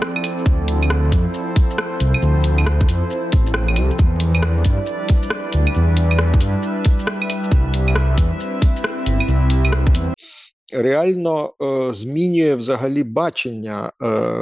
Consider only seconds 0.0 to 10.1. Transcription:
Already playing: F3 C4 E4 A4 D5
0.02 cross-stick
0.16 claves
0.24 open hi-hat, claves
0.39 shaker
0.46 D2 C5, kick, shaker
0.60 D2
0.68 open hi-hat
0.83 claves, shaker
0.90 cross-stick, shaker
1.12 F2, kick, open hi-hat
1.34 shaker
1.56 kick, open hi-hat
1.71 shaker
1.78 cross-stick
2.00 C2, open hi-hat
2.14 claves, shaker
2.22 D2, shaker
2.36 D2
2.44 open hi-hat
2.58 claves, shaker
2.67 cross-stick, shaker
2.81 kick
2.88 F2, open hi-hat
3.10 shaker
3.32 A1, kick, open hi-hat
3.46 shaker
3.54 cross-stick
3.68 claves
3.76 C2, open hi-hat, claves
3.91 shaker
3.98 E2 G3 D4 B4 D5, kick, shaker
4.14 E2
4.20 open hi-hat
4.35 claves, shaker
4.43 cross-stick, shaker
4.64 G2, kick, open hi-hat
4.86 shaker
5.08 kick, open hi-hat
5.23 shaker
5.30 cross-stick
5.52 D2, open hi-hat
5.67 claves, shaker
5.74 E2 E5, shaker
5.90 E2
5.97 open hi-hat
6.11 claves, shaker
6.19 cross-stick, shaker
6.34 kick
6.41 G2, open hi-hat
6.63 shaker
6.85 kick, open hi-hat
6.99 shaker
7.07 cross-stick
7.22 claves
7.30 open hi-hat, claves
7.44 shaker
7.52 C2 C4 E4, kick, shaker
7.66 C2
7.74 open hi-hat
7.88 claves, shaker
7.96 cross-stick, shaker
8.18 E2, kick, open hi-hat
8.40 shaker
8.62 kick, open hi-hat
8.76 shaker
8.84 cross-stick
9.06 G1, open hi-hat
9.20 claves, shaker
9.28 C2 C5, shaker
9.42 C2
9.50 open hi-hat
9.65 claves, shaker
9.72 cross-stick, shaker
9.87 kick
9.94 E2, open hi-hat

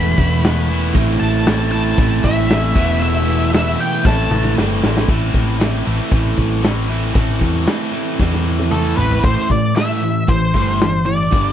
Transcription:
Already playing: E1 E2 B2 E3 A3 B3 E4 B5
0.17 E1 A3 B3 E4, kick, open hi-hat
0.43 E3 A3 B3 E4, snare, open hi-hat
0.69 A3 B3 E4, open hi-hat
0.95 A1 A2 E3 A3 C4 E4, kick, open hi-hat
1.09 snare
1.20 A1 A3 C4 E4 A5, open hi-hat
1.45 E3 A3 C4 E4, snare, open hi-hat
1.71 A2 E3 A3 C4 E4 A5, open hi-hat
1.97 A1 A2 E3 A3 C4 E4, kick, open hi-hat
2.23 A1 A3 C4 E4 E5, kick, open hi-hat
2.38 snare
2.49 A2 E3 A3 C4 E4, snare, open hi-hat
2.74 E1 E2 B2 E3 A3 B3 E4, kick, open hi-hat
3.00 E3 A3 B3 E4 E5, open hi-hat
3.26 A3 B3 E4, open hi-hat
3.52 E3 A3 B3 E4 E5, snare, open hi-hat
3.78 E3 A3 B3 E4 G5, open hi-hat
4.04 A1 A2 E3 A3 C4 E4 A5, kick, snare
4.30 A1 A3 C4 E4, mid tom
4.44 mid tom
4.57 G1 A2 E3 A3 C4 E4, snare
4.82 A1 A3 C4 E4, snare
4.97 snare
5.08 A1 A2 E3 A3 C4 E4, kick, crash
5.34 A1, kick, closed hi-hat
5.59 A2 E3 A3 C4 E4, snare, closed hi-hat
5.85 A1 A2 E3 A3 C4 E4, closed hi-hat
6.11 A1 A2 E3 A3 C4 E4, kick, closed hi-hat
6.37 A1, kick, closed hi-hat
6.62 A2 E3 A3 C4 E4, snare, closed hi-hat
6.89 A2 E3 A3 C4 E4, closed hi-hat
7.15 A1 A2 E3 A3 C4 E4, kick, closed hi-hat
7.41 E2, kick, closed hi-hat
7.66 A2 E3 A3 C4 E4, snare, closed hi-hat
7.92 A2 E3 A3 C4 E4, closed hi-hat
8.18 E2 A2 E3 A3 C4 E4, kick, snare
8.34 snare
8.59 high tom
8.71 A2 E3 A3 C4 E4 A4, mid tom
8.97 A1 A2 E3 A3 C4 E4 B4, floor tom
9.11 floor tom
9.23 A1 A2 E3 A3 C5, kick, closed hi-hat
9.49 A2 E3 D5, kick, closed hi-hat
9.75 A2 E3 A3 E5, snare, closed hi-hat
10.01 A2 E3, closed hi-hat
10.27 A1 A2 E3 C5, kick, closed hi-hat
10.53 G1 A2 E3 A3, kick, closed hi-hat
10.80 A2 E3, snare, closed hi-hat
11.06 A2 E3 D5, closed hi-hat
11.31 G1 G2 D3 G3, kick, closed hi-hat

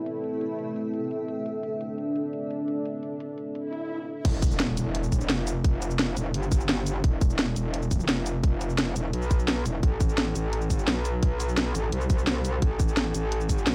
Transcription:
Already playing: A3 C4 E4 A4 B4 E5
0.06 closed hi-hat
0.24 closed hi-hat
0.41 closed hi-hat
0.59 closed hi-hat
0.76 closed hi-hat
0.94 closed hi-hat
1.11 closed hi-hat
1.28 closed hi-hat
1.46 D4, closed hi-hat
1.63 closed hi-hat
1.81 closed hi-hat
1.98 closed hi-hat
2.16 closed hi-hat
2.33 closed hi-hat
2.51 closed hi-hat
2.68 closed hi-hat
2.85 closed hi-hat
3.03 closed hi-hat
3.20 closed hi-hat
3.38 closed hi-hat
3.55 closed hi-hat, swell
3.73 closed hi-hat
4.25 E1, kick, closed hi-hat, crash, impact
4.42 kick, closed hi-hat, cabasa
4.51 cabasa
4.60 snare, closed hi-hat
4.77 E1, closed hi-hat, cabasa
4.95 closed hi-hat
5.03 cabasa
5.12 kick, closed hi-hat, cabasa
5.21 cabasa
5.30 F1, snare, closed hi-hat
5.47 closed hi-hat, cabasa
5.64 kick, closed hi-hat
5.82 closed hi-hat, cabasa
5.91 cabasa
5.99 snare, closed hi-hat
6.17 E1, closed hi-hat, cabasa
6.34 G1, closed hi-hat
6.43 cabasa
6.52 kick, closed hi-hat, cabasa
6.60 cabasa
6.69 snare, closed hi-hat
6.87 closed hi-hat, cabasa
7.04 E1, kick, closed hi-hat
7.21 kick, closed hi-hat, cabasa
7.30 cabasa
7.39 snare, closed hi-hat
7.56 E1, closed hi-hat, cabasa
7.74 closed hi-hat
7.82 cabasa
7.91 kick, closed hi-hat, cabasa
8.00 cabasa
8.09 F1, snare, closed hi-hat
8.26 closed hi-hat, cabasa
8.43 kick, closed hi-hat
8.61 closed hi-hat, cabasa
8.70 cabasa
8.78 snare, closed hi-hat
8.96 E1, closed hi-hat, cabasa
9.13 B1, closed hi-hat
9.22 cabasa
9.31 kick, closed hi-hat, cabasa
9.39 cabasa
9.48 snare, closed hi-hat
9.66 E1, closed hi-hat, cabasa
9.83 A1, kick, closed hi-hat
10.00 kick, closed hi-hat, cabasa
10.09 cabasa
10.18 snare, closed hi-hat
10.35 A1, closed hi-hat, cabasa
10.53 closed hi-hat
10.62 cabasa
10.70 kick, closed hi-hat, cabasa
10.79 cabasa
10.88 B1, snare, closed hi-hat
11.05 closed hi-hat, cabasa
11.23 kick, closed hi-hat
11.40 closed hi-hat, cabasa
11.49 cabasa
11.57 snare, closed hi-hat
11.75 A1, closed hi-hat, cabasa
11.92 C2, closed hi-hat
12.01 cabasa
12.10 kick, closed hi-hat, cabasa
12.19 cabasa
12.27 snare, closed hi-hat
12.45 closed hi-hat, cabasa
12.62 A1, kick, closed hi-hat
12.80 kick, closed hi-hat, cabasa
12.88 cabasa
12.97 snare, closed hi-hat
13.14 A1, closed hi-hat, cabasa
13.32 closed hi-hat
13.41 cabasa
13.49 kick, closed hi-hat, cabasa
13.58 cabasa
13.67 B1, snare, closed hi-hat

